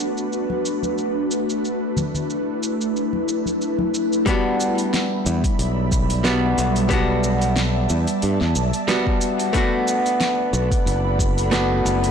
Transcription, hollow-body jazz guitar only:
0.00 4.22 A3 medium
0.00 4.23 B3 medium
0.00 4.24 D4 medium
0.00 4.25 F#4 medium
4.26 6.21 G3 medium
4.26 6.22 B3 medium
4.26 6.22 D4 medium
4.30 6.23 F#4 medium
6.24 6.87 G3 medium
6.24 6.87 B3 medium
6.24 6.88 D4 medium
6.24 6.88 F#4 medium
6.89 8.84 G3 medium
6.89 8.85 B3 medium
6.89 8.86 D4 medium
6.93 8.86 F#4 medium
8.88 9.51 G3 medium
8.88 9.51 B3 medium
8.88 9.51 D4 medium
8.88 9.52 F#4 medium
9.53 11.48 A3 medium
9.53 11.49 B3 medium
9.53 11.49 D4 medium
9.57 11.50 F#4 medium
11.51 12.10 A3 medium
11.51 12.10 B3 medium
11.51 12.10 D4 medium
11.51 12.10 F#4 medium

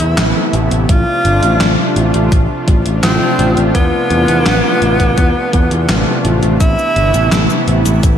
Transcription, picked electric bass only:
0.00 0.14 E2 medium
0.18 0.32 A1 loud
0.53 0.68 A1 loud
0.71 0.86 A1 medium
0.89 1.04 A1 loud
1.25 1.39 G1 medium
1.43 1.57 A1 medium
1.61 1.75 A1 loud
1.96 2.11 A1 medium
2.14 2.29 A1 medium
2.32 2.46 A1 loud
2.68 2.82 A1 loud
2.85 3.00 A1 medium
3.03 3.18 A1 loud
3.39 3.54 A1 loud
3.57 3.71 A1 medium
3.75 3.89 E2 loud
4.11 4.25 E2 medium
4.28 4.43 E2 medium
4.46 4.61 A1 loud
4.82 4.96 A1 medium
5.00 5.14 A1 medium
5.18 5.32 E2 loud
5.53 5.68 E2 loud
5.71 5.86 E2 medium
5.89 6.04 A1 loud
6.25 6.39 A1 loud
6.43 6.57 A1 medium
6.96 7.11 G1 medium
7.14 7.29 A1 medium
7.32 7.46 A1 loud
7.68 7.82 A1 loud
7.86 8.00 A1 medium
8.03 8.18 A1 loud

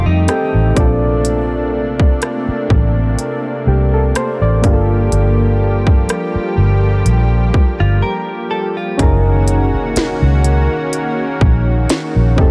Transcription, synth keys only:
0.00 0.23 C4 medium
0.00 0.24 D#4 medium
0.00 0.25 G4 medium
0.00 0.26 A4 medium
0.28 0.74 C4 medium
0.28 0.77 D#4 medium
0.28 0.77 G4 medium
0.28 0.78 A4 medium
0.28 0.74 G5 medium
0.75 4.59 C4 medium
0.75 4.60 D4 medium
0.75 4.61 F4 medium
0.75 1.22 D5 medium
0.80 3.16 A4 medium
3.68 3.92 G4 medium
3.94 4.15 A4 medium
4.16 4.40 C5 medium
4.42 4.88 D5 medium
4.62 8.46 A#3 medium
4.62 8.47 D4 medium
4.62 8.47 F4 medium
4.67 4.72 G4 medium
4.73 8.52 A4 medium
8.98 12.33 C#4 medium
8.98 12.34 D#4 medium
8.98 12.35 G#4 medium
9.02 12.36 A#4 medium
12.36 12.50 C4 medium
12.36 12.50 D#4 medium
12.36 12.50 G4 medium
12.41 12.50 A4 medium

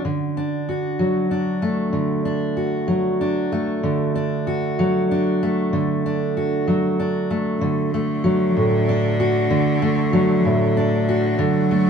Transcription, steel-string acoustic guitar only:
0.00 0.67 F#4 medium
0.05 1.92 D3 medium
0.37 1.31 D4 soft
0.69 2.56 F#4 soft
0.99 2.87 F#3 medium
1.31 2.25 D4 soft
1.62 3.52 A3 medium
1.93 3.83 D3 medium
2.25 3.20 D4 soft
2.57 4.47 F#4 soft
2.88 4.79 F#3 medium
3.21 4.15 D4 soft
3.52 5.42 A3 soft
3.83 5.72 D3 medium
4.15 5.11 D4 soft
4.47 6.36 F#4 medium
4.79 6.67 F#3 medium
5.11 6.05 D4 soft
5.43 7.29 A3 soft
5.73 7.59 D3 medium
6.06 6.98 D4 soft
6.37 9.19 F#4 soft
6.68 7.59 F#3 soft
7.00 7.59 D4 soft
7.31 7.93 A3 soft
7.61 9.50 D3 medium
7.94 9.82 A3 soft
8.24 10.13 F#3 medium
8.57 9.47 A2 medium
8.89 10.76 D4 medium
9.20 11.08 F#4 medium
9.50 11.38 D3 medium
9.82 11.71 A3 medium
10.13 11.89 F#3 medium
10.45 11.35 A2 medium
10.77 11.89 D4 soft
11.09 11.89 F#4 medium
11.39 11.89 D3 medium
11.71 11.89 A3 soft

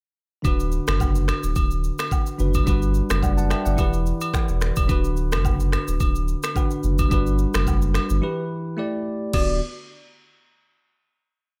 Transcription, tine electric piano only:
0.42 2.34 D3 medium
0.42 2.35 D4 medium
0.42 2.36 F#4 medium
0.47 2.36 B4 medium
2.38 2.66 D3 medium
2.38 2.65 D4 soft
2.38 2.67 F#4 soft
2.38 2.67 B4 medium
2.64 3.74 G3 medium
2.64 3.75 D4 medium
2.64 3.76 F#4 medium
2.69 3.77 B4 medium
3.22 3.37 D5 medium
3.22 3.37 F#5 medium
3.37 3.50 F#5 medium
3.37 3.49 A5 medium
3.50 3.65 E5 medium
3.50 3.65 G5 medium
3.65 3.92 D5 medium
3.65 3.92 F#5 medium
3.75 4.85 E3 medium
3.75 4.86 E4 medium
3.75 4.87 G4 medium
3.80 4.88 B4 medium
4.86 6.51 D3 medium
4.86 6.52 D4 medium
4.86 6.53 F#4 medium
4.91 6.53 B4 medium
6.54 7.11 D3 medium
6.54 7.09 D4 medium
6.54 7.11 F#4 medium
6.54 7.12 B4 medium
7.09 8.19 G3 medium
7.09 8.20 D4 medium
7.09 8.20 F#4 medium
7.13 8.21 B4 medium
8.21 8.77 E3 medium
8.21 8.76 E4 medium
8.21 8.77 G4 medium
8.21 8.78 B4 medium
8.77 9.33 A3 medium
8.77 9.33 E4 medium
8.77 9.34 G4 medium
8.77 9.32 D5 medium
9.34 9.59 D3 medium
9.34 9.59 B3 medium
9.34 9.59 F#4 medium
9.34 9.59 D5 medium

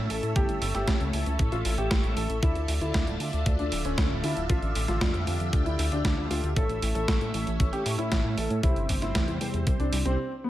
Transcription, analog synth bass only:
0.10 0.21 A1 medium
0.23 0.34 A2 medium
0.36 0.47 G1 loud
0.49 0.60 G1 medium
0.62 0.73 G1 loud
0.75 0.86 G1 medium
0.88 0.99 C#2 loud
1.01 1.12 C#2 medium
1.13 1.25 C#2 loud
1.26 1.37 C#2 medium
1.39 1.50 A1 loud
1.52 1.63 A1 medium
1.65 1.76 A1 loud
1.78 1.89 A1 medium
1.91 2.02 A1 loud
2.04 2.15 A1 medium
2.17 2.28 A1 medium
2.30 2.41 A1 medium
2.43 2.54 D2 loud
2.55 2.67 D2 medium
2.68 2.80 D2 loud
2.81 2.93 D2 medium
2.94 3.06 D2 loud
3.07 3.18 D1 medium
3.20 3.31 D2 loud
3.33 3.44 D2 medium
3.46 3.57 D2 loud
3.59 3.70 D2 medium
3.72 3.83 D1 medium
3.85 3.96 D1 medium
3.98 4.09 D2 loud
4.11 4.22 D1 medium
4.24 4.35 D2 medium
4.37 4.48 D1 medium
4.50 4.61 A1 loud
4.63 4.74 A1 medium
4.75 4.87 A1 loud
4.88 5.00 A1 medium
5.01 5.12 F2 loud
5.14 5.25 F2 medium
5.27 5.38 F2 medium
5.40 5.51 F2 medium
5.53 5.64 D2 loud
5.66 5.77 D2 medium
5.79 5.90 D2 medium
5.92 6.03 D2 medium
6.05 6.16 D2 loud
6.18 6.29 D2 medium
6.31 6.42 D2 medium
6.44 6.55 D2 medium
6.56 6.68 A1 loud
6.69 6.81 A1 medium
6.82 6.93 A1 loud
6.95 7.07 A1 medium
7.08 7.19 A1 loud
7.21 7.32 A2 medium
7.34 7.45 A1 medium
7.47 7.58 A1 medium
7.60 7.71 A1 loud
7.73 7.84 A1 medium
7.86 7.97 A2 medium
7.99 8.10 A2 medium
8.12 8.23 A1 loud
8.24 8.36 A2 medium
8.37 8.49 A1 medium
8.50 8.62 A2 medium
8.63 8.75 C2 loud
8.76 8.87 G1 medium
8.89 9.00 G1 medium
9.02 9.13 G1 medium
9.15 9.26 E2 loud
9.28 9.39 E2 medium
9.41 9.52 E2 medium
9.54 9.65 E2 medium
9.67 9.78 C2 loud
9.80 9.91 C2 medium
9.93 10.04 C2 medium
10.06 10.17 C2 medium

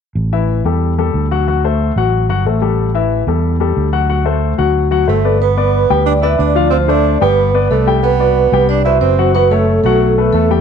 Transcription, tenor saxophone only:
5.07 5.38 A3 medium
5.41 6.02 B3 medium
6.06 6.13 D4 medium
6.21 6.37 E4 medium
6.37 6.69 D4 medium
6.70 6.78 C4 medium
6.87 7.18 D4 medium
7.21 7.67 B3 medium
7.70 8.01 A3 medium
8.02 8.64 B3 medium
8.69 8.84 D4 medium
8.84 8.99 E4 medium
9.00 9.31 C4 medium
9.33 9.49 B3 medium
9.49 9.81 A3 medium
9.82 10.29 A3 medium
10.33 10.61 A3 medium

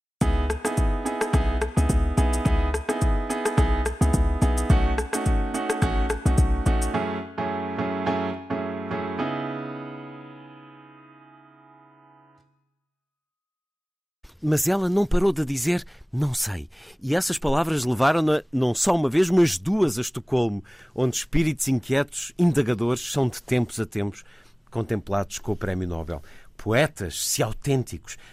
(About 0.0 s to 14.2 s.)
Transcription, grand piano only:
0.21 0.43 B3 medium
0.21 0.43 D#4 medium
0.21 0.43 E4 medium
0.21 0.43 G#4 loud
0.64 1.02 B3 medium
0.64 1.03 D#4 medium
0.64 1.03 E4 medium
0.64 1.03 G#4 medium
1.05 1.31 B3 medium
1.05 1.31 D#4 medium
1.05 1.31 E4 medium
1.05 1.32 G#4 medium
1.33 1.55 B3 medium
1.33 1.55 D#4 medium
1.33 1.55 E4 medium
1.33 1.55 G#4 loud
1.76 2.14 B3 medium
1.76 2.15 D#4 medium
1.76 2.15 E4 medium
1.76 2.15 G#4 medium
2.17 2.43 B3 medium
2.17 2.44 D#4 medium
2.17 2.44 E4 medium
2.17 2.44 G#4 medium
2.45 2.67 B3 medium
2.45 2.67 D#4 medium
2.45 2.67 E4 medium
2.45 2.67 G#4 loud
2.89 3.27 B3 medium
2.89 3.27 D#4 medium
2.89 3.27 E4 medium
2.89 3.27 G#4 medium
3.29 3.56 B3 medium
3.29 3.56 D#4 medium
3.29 3.56 E4 medium
3.29 3.56 G#4 medium
3.57 3.79 B3 medium
3.57 3.80 D#4 medium
3.57 3.80 E4 medium
3.57 3.80 G#4 medium
4.01 4.39 B3 medium
4.01 4.39 D#4 medium
4.01 4.39 E4 medium
4.01 4.39 G#4 medium
4.42 4.68 B3 medium
4.42 4.68 D#4 medium
4.42 4.68 E4 medium
4.42 4.68 G#4 medium
4.70 4.92 A3 medium
4.70 4.92 C#4 medium
4.70 4.92 D#4 medium
4.70 4.92 F#4 loud
5.13 5.51 A3 medium
5.13 5.51 C#4 medium
5.13 5.51 D#4 medium
5.13 5.51 F#4 medium
5.54 5.80 A3 medium
5.54 5.80 C#4 medium
5.54 5.80 D#4 medium
5.54 5.80 F#4 medium
5.82 6.04 A3 medium
5.82 6.04 C#4 medium
5.82 6.04 D#4 medium
5.82 6.04 F#4 loud
6.25 6.63 A3 medium
6.25 6.63 C#4 medium
6.25 6.63 D#4 medium
6.25 6.63 F#4 medium
6.66 6.92 A3 medium
6.66 6.92 C#4 medium
6.66 6.92 D#4 medium
6.66 6.93 F#4 medium
6.94 7.16 F#2 medium
6.94 7.16 A3 medium
6.94 7.16 C#4 medium
6.94 7.16 E4 medium
6.94 7.16 G#4 medium
7.38 7.75 F#2 medium
7.38 7.75 A3 medium
7.38 7.75 C#4 medium
7.38 7.76 E4 medium
7.38 7.76 G#4 medium
7.78 8.04 F#2 medium
7.78 8.04 A3 medium
7.78 8.05 C#4 medium
7.78 8.05 E4 medium
7.78 8.05 G#4 medium
8.06 8.28 F#2 medium
8.06 8.28 A3 medium
8.06 8.28 C#4 medium
8.06 8.28 E4 medium
8.06 8.28 G#4 loud
8.50 8.88 F#2 medium
8.50 8.88 A3 medium
8.50 8.88 C#4 medium
8.50 8.88 E4 medium
8.50 8.88 G#4 medium
8.91 9.17 F#2 medium
8.91 9.17 A3 medium
8.91 9.17 C#4 medium
8.91 9.17 E4 medium
8.91 9.17 G#4 medium
9.18 12.34 C#3 medium
9.18 12.34 B3 medium
9.18 12.34 D#4 medium
9.18 12.35 E4 medium
9.18 12.35 G#4 medium

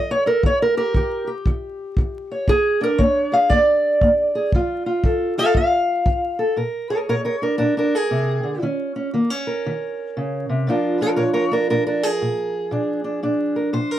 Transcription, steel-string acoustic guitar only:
0.00 0.40 F3 medium
0.00 0.25 A4 soft
0.11 0.27 C#5 medium
0.26 0.42 A4 soft
0.26 0.44 A#4 medium
0.43 0.91 D#3 medium
0.43 0.62 C#5 loud
0.62 0.76 A#4 medium
0.77 0.95 G4 medium
0.77 1.29 A#4 loud
0.96 1.43 D#3 medium
0.96 1.26 G4 medium
1.27 2.46 G4 soft
1.47 1.94 D#3 medium
1.98 2.45 D#3 medium
2.32 2.47 C#5 soft
2.48 2.95 A#3 medium
2.48 2.83 G#4 loud
2.81 4.51 D4 medium
2.81 3.00 A#4 medium
2.98 3.47 A#3 medium
2.98 3.33 C#5 medium
3.32 4.34 G#4 soft
3.32 3.50 F5 loud
3.49 3.98 A#3 medium
3.49 5.03 D5 loud
4.03 4.49 A#3 medium
4.35 4.51 G#4 medium
4.55 5.01 F3 medium
4.55 4.85 F4 medium
4.86 5.37 F4 medium
5.04 5.51 F3 medium
5.04 5.37 A4 soft
5.38 6.56 F4 soft
5.38 5.55 A4 medium
5.38 5.55 F5 loud
5.56 6.03 F3 medium
5.56 6.57 F5 loud
6.06 6.53 F3 medium
6.39 6.55 A4 soft
6.56 7.04 A#2 medium
6.56 6.90 A#4 soft
6.90 7.43 G#4 soft
6.90 6.98 A#4 medium
6.90 7.08 C#5 medium
7.09 7.56 A#2 medium
7.09 7.14 A#4 medium
7.09 7.24 C#5 medium
7.25 7.35 A#4 medium
7.25 7.42 C#5 medium
7.42 7.57 D4 soft
7.42 7.57 A#4 medium
7.58 8.07 A#2 medium
7.58 7.76 D4 medium
7.58 7.76 A#4 medium
7.77 7.95 D4 medium
7.77 8.46 A#4 medium
7.95 8.63 G#4 medium
8.11 8.43 C3 medium
8.43 8.62 D3 medium
8.62 9.10 D#3 medium
8.62 8.94 C#4 medium
8.96 9.13 C#4 soft
9.14 9.61 D#3 medium
9.14 9.30 A#3 soft
9.30 10.67 C#4 soft
9.47 10.70 A#4 soft
9.66 10.13 D#3 medium
10.17 10.48 C#3 medium
10.49 10.68 C3 medium
10.67 11.14 A#2 medium
10.67 13.98 F3 soft
10.67 11.52 D4 medium
10.67 11.01 F4 medium
10.67 11.02 A#4 medium
11.01 11.51 F4 medium
11.01 11.09 A#4 medium
11.01 11.16 C#5 medium
11.16 11.66 A#2 medium
11.16 11.22 A#4 medium
11.16 11.33 C#5 medium
11.33 11.44 A#4 medium
11.33 11.52 C#5 medium
11.52 11.69 D4 medium
11.52 11.69 A#4 medium
11.70 12.17 A#2 medium
11.70 11.85 D4 medium
11.70 11.85 A#4 medium
11.87 12.03 D4 medium
11.87 12.54 A#4 medium
12.03 13.57 G#4 loud
12.22 12.68 A#2 medium
12.71 13.18 A#2 medium
12.71 13.03 D4 soft
13.04 13.22 D4 soft
13.23 13.70 A#2 medium
13.23 13.98 D4 soft
13.56 13.73 A#4 soft
13.73 13.98 A#2 medium
13.73 13.91 C5 medium
13.91 13.98 A#4 medium

